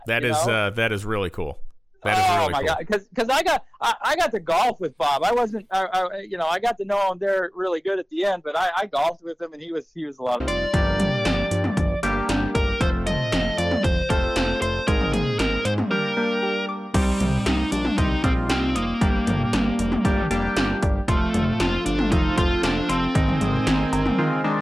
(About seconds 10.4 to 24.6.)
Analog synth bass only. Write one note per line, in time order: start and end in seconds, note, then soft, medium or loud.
10.48 10.66 F1 medium
10.74 11.10 G1 loud
11.25 11.43 G1 loud
11.51 11.69 G2 loud
11.77 11.95 G1 loud
12.03 12.21 G1 loud
12.29 12.47 G1 loud
12.55 12.73 G1 medium
12.81 13.17 F1 loud
13.32 13.50 F1 loud
13.58 13.76 F2 loud
13.84 14.02 F1 loud
14.10 14.28 F1 loud
14.36 14.54 F1 loud
14.62 14.80 F1 medium
14.88 15.24 G#1 loud
15.39 15.57 G#1 loud
15.65 15.83 G#2 medium
16.94 17.13 C2 loud
17.20 17.38 C2 loud
17.46 17.64 C2 loud
17.72 17.90 A#1 medium
17.98 18.16 C2 loud
18.24 18.51 A#1 loud
18.50 18.77 C2 loud
18.75 18.94 F1 medium
19.01 19.19 G1 loud
19.27 19.45 G1 loud
19.53 19.71 G1 loud
19.79 19.97 F1 loud
20.05 20.23 G1 loud
20.30 20.49 F1 loud
20.56 20.74 G1 loud
20.83 21.01 G1 loud
21.08 21.26 F1 loud
21.34 21.52 F1 loud
21.60 21.78 F1 loud
21.86 22.13 G1 loud
22.12 22.30 F1 loud
22.38 22.56 F1 medium
22.63 22.81 F1 loud
22.89 23.07 F1 medium
23.15 23.33 G#1 loud
23.41 23.59 G#1 loud
23.67 23.85 G#1 loud
23.93 24.11 G1 medium